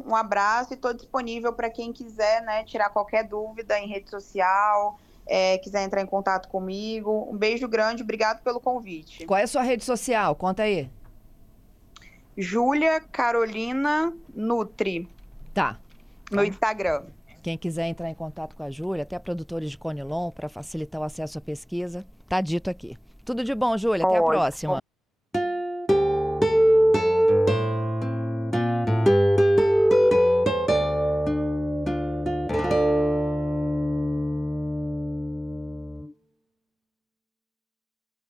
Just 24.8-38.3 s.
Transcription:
25.34 F4
25.89 D2 G4
26.42 A4
26.94 F2 A4
27.28 G2
27.47 A2 C5
28.01 C4
28.53 A#2 F4
28.87 A2
29.06 G2 G4
29.38 G4
29.58 A4
29.91 B4
30.11 F2 B4
30.46 E2 C5
30.68 D2 D5
31.26 D4
31.86 D4 F4
32.26 F4
32.49 D2
32.54 D3
32.59 D4
32.64 F4
32.71 D5

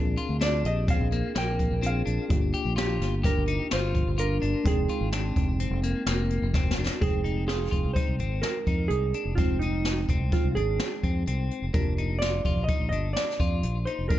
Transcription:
Already playing: A#1 C4 D4 F4 G#4
0.17 F4, closed hi-hat
0.29 D2
0.41 D4 F4 D5, snare, closed hi-hat
0.65 A#1 G4 D#5, closed hi-hat
0.88 C4 G#4 F5, kick, closed hi-hat
1.00 A#1
1.12 A#3, closed hi-hat
1.35 A#1 A#3 A#4 G5, snare, closed hi-hat
1.59 kick, closed hi-hat
1.72 A#1
1.82 C4 D4 F4 G#4 A#4, closed hi-hat
1.86 F5
2.06 A#1 D4, closed hi-hat
2.28 G1 A#3 D4 F4 G4, kick, closed hi-hat
2.54 G4, closed hi-hat
2.65 A#1
2.76 A#3 F4 G4, snare, closed hi-hat
3.00 G1, snare, closed hi-hat
3.23 D4 G4 A#4, kick, snare, closed hi-hat
3.37 G1
3.48 D#4, closed hi-hat
3.71 G1 F4 C5, snare, closed hi-hat
3.95 kick, closed hi-hat
4.07 G1
4.18 D4 F4 A#4, closed hi-hat
4.42 G1 D4, closed hi-hat
4.64 F1 G#3 C4 D#4 G#4 G5, kick, closed hi-hat
4.89 F4, closed hi-hat
5.01 G#1
5.12 D4, snare, closed hi-hat
5.36 F1, kick, closed hi-hat
5.60 C4, closed hi-hat
5.70 F1
5.83 A#3, closed hi-hat
6.06 F1 A#3, snare, closed hi-hat
6.30 closed hi-hat
6.42 F1
6.54 C4, kick, snare
6.71 snare
6.77 F1 D4
6.86 snare
7.00 F1 G#3 C4 D#4 G#4 G5, kick, closed hi-hat
7.24 D#4, closed hi-hat
7.48 F4 G#4, snare, closed hi-hat
7.71 F1 F4, kick, closed hi-hat
7.85 C2
7.93 D#4 C5, kick, closed hi-hat
8.08 C2
8.19 G#1 C4, closed hi-hat
8.42 A#4, snare, closed hi-hat
8.67 F2 D#4, kick, closed hi-hat
8.88 C2 G#4, closed hi-hat
9.14 D4, closed hi-hat
9.25 F1
9.35 G#3 C4 D#4 F4 G5, kick, closed hi-hat
9.59 D#4, closed hi-hat
9.85 snare, closed hi-hat
10.09 F1 C4, kick, closed hi-hat
10.20 C2
10.32 F4, kick, closed hi-hat
10.44 C2
10.55 G#1 D4 G#4, closed hi-hat
10.80 snare, closed hi-hat
11.03 F2 C4, kick, closed hi-hat
11.27 C2 C4, closed hi-hat
11.51 closed hi-hat
11.62 F1
11.74 F1 A#3 D4 F4 G4 A#4, kick, closed hi-hat
11.98 D#4, closed hi-hat
12.19 F4 D5, snare, closed hi-hat
12.45 F1 F4, kick, closed hi-hat
12.56 A#1
12.64 D#5
12.68 D#4, kick, closed hi-hat
12.80 A#1
12.89 G1 D4 D#5, closed hi-hat
13.13 D5, snare, closed hi-hat
13.40 F2 F4, kick, closed hi-hat
13.63 A#1, closed hi-hat
13.85 D#4 C5, closed hi-hat
13.99 F1
14.09 A#3 D4 F4 A#4, kick, closed hi-hat

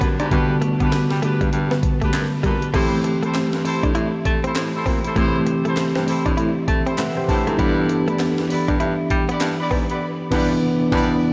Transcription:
Already playing: D3 G3 B3 F#4
0.01 F#2 B3, kick, closed hi-hat
0.20 G#2 D4 F#4 G4 B4, closed hi-hat
0.30 G2 D3 G3 B3 D4 F#4 G4 B4, kick, closed hi-hat
0.50 muted clean electric guitar stroke
0.62 A3, closed hi-hat
0.80 G2 B3 D4 F#4 G4 B4, kick, closed hi-hat
0.92 G3, muted clean electric guitar stroke, snare, clap, closed hi-hat
1.10 G3, snare
1.22 A3 D4 F#4 G4 B4, closed hi-hat
1.41 G2 G3, kick, closed hi-hat
1.53 G2, closed hi-hat
1.71 B3, snare
1.83 muted clean electric guitar stroke, kick, closed hi-hat
2.01 A3 D4 F#4 G4 B4, kick, closed hi-hat
2.13 F#2, snare, clap, closed hi-hat
2.43 A#2 G3 D4 F#4 G4 B4, kick, closed hi-hat
2.62 closed hi-hat
2.73 A2 E3 A3 C4 E4 G4 A4 C5, kick, closed hi-hat, crash
3.04 muted clean electric guitar stroke, closed hi-hat
3.22 A3 E4 G4 A4 C5, closed hi-hat
3.35 G2 C4, snare, clap, closed hi-hat
3.53 G2, snare
3.64 E4 G4 A4 C5, muted clean electric guitar stroke, open hi-hat
3.83 A2 D4, kick, closed hi-hat
3.95 A2 E4, closed hi-hat
4.25 A3, muted clean electric guitar stroke, kick, closed hi-hat
4.44 C4 E4 G4 A4 C5, closed hi-hat
4.56 A2, snare, clap, closed hi-hat
4.74 E4 G4 A4 C5
4.86 A#2 C4, kick, open hi-hat
5.04 E4 G4 A4 C5, closed hi-hat
5.16 A2 E3 A3 C4 E4 G4 A4 C5, kick, closed hi-hat
5.47 muted clean electric guitar stroke, closed hi-hat
5.65 A3 E4 G4 A4 C5, closed hi-hat
5.77 G2, snare, clap, closed hi-hat
5.95 G2 C4, snare
6.07 E4 G4 A4 C5, muted clean electric guitar stroke, open hi-hat
6.26 A2 D4, kick, closed hi-hat
6.37 A2 E4, closed hi-hat
6.68 A3 E5, muted clean electric guitar stroke, kick, closed hi-hat
6.86 C4 E4 G4 A4 C5, closed hi-hat
6.98 A3 B4 E5 F#5, snare, clap, closed hi-hat
7.17 G4 C5 G5, muted clean electric guitar stroke
7.28 A2 D4 E4 G4 A4 C5 A5, kick, open hi-hat
7.47 G#2 A3 E4 A4, closed hi-hat
7.58 G2 E3 G3 B3 D4 E4 G4 B4 D5, kick, closed hi-hat
7.89 muted clean electric guitar stroke, closed hi-hat
8.07 A3 E4 G4 B4 D5, closed hi-hat
8.19 E2 B3, snare, clap, closed hi-hat
8.38 E2, snare
8.49 E4 G4 B4 D5, muted clean electric guitar stroke, open hi-hat
8.68 G2 D4, kick, closed hi-hat
8.80 G2 E4, closed hi-hat
9.10 G3, muted clean electric guitar stroke, kick, closed hi-hat
9.29 B3 E4 G4 B4 D5, closed hi-hat
9.41 G2, snare, clap, closed hi-hat
9.59 E4 G4 B4 D5
9.71 G#2 B3, kick, open hi-hat
9.89 E4 G4 B4 D5, closed hi-hat
10.31 G2 E3 B3 D4 E4 G4 B4 D5, kick, snare, crash
10.91 G2 E3 B3 D4 E4 G4 B4 D5, kick, snare

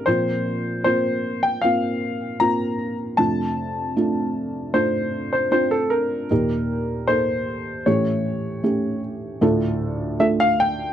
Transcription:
0.06 A#2 F3 A#3 C4 F4 C5
0.84 A#3 C4 F4 C5
1.43 G5
1.61 A#3 C4 F4 F5
2.40 A#3 C4 F4 A#5
3.17 F2 C3 A3 D4 F4 A5
3.97 A3 D4 F4
4.74 A3 D4 F4 C5
5.33 C5
5.51 C4 D4 F4 C5
5.71 A4
5.90 A#4
6.30 D#2 A#2 A#3 D#4 G4
7.08 A#3 D#4 A4 C5
7.86 A2 E3 A3 C#4 G4 C#5
8.63 A3 C#4 G4
9.41 D2 A2 A3 D4 F4 A4
10.20 A3 D4 F4 A4 E5
10.40 F5
10.60 G5

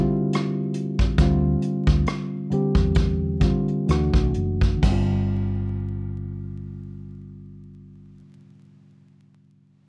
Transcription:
Already playing: D3 G3 C4 E4 F#4 G4
0.00 F4
0.33 cross-stick, closed hi-hat
0.74 closed hi-hat
0.99 kick
1.18 D2 D3 G3 C4 F4, kick, closed hi-hat
1.62 closed hi-hat
1.87 D2, kick, closed hi-hat
2.06 cross-stick, closed hi-hat
2.50 D3 G3 C4 G4, muted fretless electric bass stroke, closed hi-hat
2.75 E2, kick
2.95 kick, closed hi-hat
3.40 D3 G3 C4 F4, kick, closed hi-hat
3.68 closed hi-hat
3.87 D2 E3 A3 D4 F#4, cross-stick, closed hi-hat
4.14 C2, kick
4.34 F#1, closed hi-hat
4.61 kick, closed hi-hat
4.77 D3
4.82 G1 G3, kick, crash
4.87 C4
4.92 F4

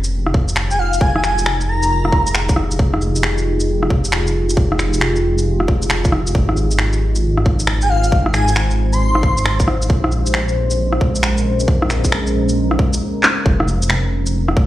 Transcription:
Already playing: F1 D#4 F4 G4 G#4
0.04 shaker
0.26 cross-stick
0.34 kick
0.48 shaker
0.56 finger snap
0.71 G#5, shaker
0.79 F5
0.93 shaker
1.00 G#5, kick
1.15 G#5, cross-stick
1.23 G#5, finger snap, shaker
1.38 shaker
1.46 finger snap
1.61 shaker
1.68 A#5
1.83 shaker
2.05 cross-stick
2.12 kick
2.27 shaker
2.35 finger snap
2.49 kick, shaker
2.56 cross-stick
2.71 shaker
2.79 kick
2.94 cross-stick
3.01 shaker
3.16 shaker
3.23 finger snap
3.38 shaker
3.60 shaker
3.83 cross-stick
3.90 kick
4.05 shaker
4.12 finger snap
4.27 shaker
4.50 shaker
4.57 kick
4.72 cross-stick
4.79 finger snap, shaker
4.93 shaker
5.01 finger snap
5.16 shaker
5.38 shaker
5.60 cross-stick
5.68 kick
5.82 shaker
5.90 finger snap
6.05 kick, shaker
6.12 cross-stick
6.27 shaker
6.34 G#1 G#3 C5, kick
6.49 cross-stick
6.57 shaker
6.71 shaker
6.79 finger snap
6.93 shaker
7.15 shaker
7.37 cross-stick
7.46 kick
7.59 shaker
7.67 finger snap
7.81 G#5, shaker
7.89 F5
8.04 shaker
8.12 G4, kick
8.26 cross-stick
8.33 G#5, finger snap, shaker
8.48 shaker
8.56 finger snap
8.71 shaker
8.92 C6, shaker
9.15 cross-stick
9.23 kick
9.38 shaker
9.46 finger snap
9.60 kick, shaker
9.68 cross-stick
9.82 shaker
9.90 A#1 G#3 C#4 A#4, kick
10.04 cross-stick
10.12 shaker
10.26 shaker
10.34 finger snap
10.48 shaker
10.71 shaker
10.93 cross-stick
11.01 kick
11.15 shaker
11.23 finger snap
11.38 shaker
11.60 shaker
11.68 kick
11.82 cross-stick
11.90 finger snap, shaker
12.04 kick, shaker
12.12 finger snap
12.27 shaker
12.49 shaker
12.71 cross-stick
12.79 kick
12.93 shaker
13.23 clap
13.45 F1 D#4 F4 G4 G#4, kick
13.60 cross-stick
13.68 shaker
13.82 shaker
13.90 finger snap
14.26 shaker
14.48 cross-stick
14.57 kick

